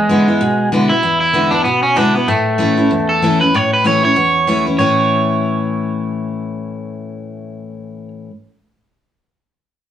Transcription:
Already playing: E2 G#3
0.09 D3 G#3 B3 E4
0.28 B3 E4
0.41 B2
0.72 D3 G#3 B3 E4
0.89 B3 E4
1.03 E2
1.21 E4
1.33 D3 G#3 B3 E4
1.51 B3 D4 E4
1.64 B2 B3
1.83 C#4
1.96 D3 G#3 B3 D4 E4
2.15 B3 E4
2.28 A2 A3
2.58 E3 A3 C#4 E4
2.77 C#4 E4
2.91 E2
3.09 A4
3.22 E3 A3 C#4 E4
3.41 C#4 E4 B4
3.54 A2 C#5
3.73 B4
3.84 E3 A3 C#4 E4 C#5
4.02 C#4 E4 C#5
4.16 E2
4.47 E3 A3 C#4 E4
4.66 C#4 E4
4.79 A2 E3 A3 C#4 E4 C#5

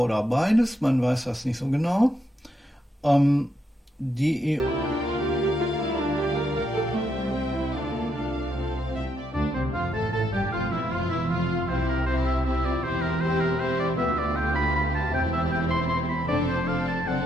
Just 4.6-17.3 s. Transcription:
4.64 D2 D3 A#3 E4 F4 A#4 D5 G5
4.83 D4
5.01 A#3 F4 F5
5.20 G4
5.40 A3 G4 A#4 D5
5.60 F4
5.78 D2 D3 G3 E4 F4
5.98 D4
6.17 G3 F4 G4 D5 F5
6.36 A#4
6.56 A#1 A#2 G3 F4 A#4 D5 G5
6.74 A4
6.93 C2 C3 G3 A3 E4 C5 E5 G5
7.14 G3
7.33 G3 C4 E4 E5
7.54 E4
7.72 D2 D3 A3 D4 F4 A4 D5 F5
7.93 A#3
8.12 C2 C3 A3 D4 F4 A4 F5
8.54 A3 C4 F4 A4
8.75 C5
8.94 C2 C3 G3 E4 E5 G5
9.16 D5
9.34 D2 D3 D4 D5
9.54 C2 C3 C4 C5
9.73 F1 F2 F3 F4 F5
9.93 A1 A2 A3 A4 A5
10.12 A1 A2 A3 A4 A5
10.32 G1 G2 G3 G4 G5
10.52 F1 F2 F3 F4 F5
10.71 E1 E2 E3 E4 E5
10.91 F1 F2 F3 F4 F5
11.10 E1 E2 E3 E4 E5
11.29 F1 F2 F3 F4 F5
11.69 C2 C3 C4 E4 G4 C5
11.88 A#4
12.06 C4 E4 G4 C5
12.25 E5
12.46 C4 E4 G4 E5
12.65 F4 D5
12.83 E1 E2 C4 E4 G4 C5
13.02 A#4
13.21 C4 E4 G4 C5
13.40 A#4
13.59 C4 E4 G4 C5
13.79 D5
13.97 D2 B3 F4 G4 E5
14.18 D5
14.36 G5
14.55 B5
14.75 B5
14.95 A5
15.12 E1 E2 C4 E4 G5
15.33 E5
15.52 G5
15.70 C6
15.89 C6
16.09 B5
16.28 F1 F2 C4 D4 A4 D5
16.48 C5
16.67 C4 D4 A4 F5
16.88 A5
17.07 F#1 F#2 C4 D4 A4 F#5

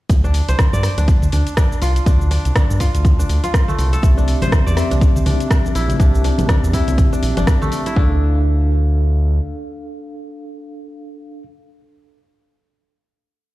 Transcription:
0.10 D2, kick, closed hi-hat, shaker
0.24 D4, shaker
0.34 open hi-hat, shaker
0.48 C2 C5, closed hi-hat, shaker
0.59 kick, cross-stick, closed hi-hat, mid tom, shaker
0.73 G2 D5, shaker
0.83 cross-stick, open hi-hat, shaker
0.98 D2 D4, closed hi-hat, shaker
1.08 kick, closed hi-hat, shaker
1.22 mid tom, shaker
1.32 D2 D4, open hi-hat, shaker
1.47 closed hi-hat, shaker
1.57 D4, kick, cross-stick, closed hi-hat, shaker
1.72 shaker
1.82 C2 F4, open hi-hat, shaker
1.96 closed hi-hat, shaker
2.06 D2 D4, kick, closed hi-hat, shaker
2.21 shaker
2.31 D4, open hi-hat, shaker
2.45 C2, closed hi-hat, shaker
2.55 D4, kick, cross-stick, closed hi-hat, mid tom, shaker
2.70 G2, shaker
2.80 F4, kick, open hi-hat, shaker
2.94 D2, closed hi-hat, shaker
3.05 kick, closed hi-hat, mid tom, shaker
3.19 D4, shaker
3.29 D2, open hi-hat, shaker
3.44 F4, closed hi-hat, shaker
3.54 kick, cross-stick, closed hi-hat, shaker
3.68 A3, mid tom, shaker
3.78 C2, open hi-hat, shaker
3.93 A4, closed hi-hat, shaker
4.02 C2 C4 G4 E5, kick, closed hi-hat, muted conga, shaker
4.17 D4, shaker
4.28 open hi-hat, shaker
4.42 A#1 C5, closed hi-hat, muted conga, high conga, low conga, shaker
4.52 kick, cross-stick, closed hi-hat, mid tom, shaker
4.66 E2 D5, shaker
4.77 C4 G4 E5, cross-stick, open hi-hat, high conga, shaker
4.91 C2 D4, closed hi-hat, muted conga, low conga, shaker
5.01 kick, closed hi-hat, shaker
5.16 mid tom, shaker
5.26 C2 D4, open hi-hat, muted conga, high conga, low conga, shaker
5.40 closed hi-hat, shaker
5.51 D4, kick, cross-stick, closed hi-hat, shaker
5.65 muted conga, high conga, shaker
5.75 A#1 E4, open hi-hat, shaker
5.89 closed hi-hat, low conga, shaker
6.00 C2 C4 D4 G4 E5, kick, closed hi-hat, muted conga, shaker
6.15 shaker
6.24 D4, open hi-hat, shaker
6.38 A#1, closed hi-hat, muted conga, high conga, low conga, shaker
6.49 D4, kick, cross-stick, closed hi-hat, mid tom, shaker
6.63 E2, shaker
6.73 C4 E4 G4 E5, kick, open hi-hat, shaker
6.88 C2, closed hi-hat, muted conga, low conga, shaker
6.98 A#1, kick, closed hi-hat, mid tom, shaker
7.13 D4, shaker
7.23 A#1, open hi-hat, muted conga, high conga, shaker
7.37 G1 D4, closed hi-hat, high conga, shaker
7.47 kick, cross-stick, closed hi-hat, shaker
7.62 A3, mid tom, muted conga, shaker
7.72 open hi-hat, shaker
7.86 E4, closed hi-hat, shaker
7.96 D2 D4 A4 F5, kick

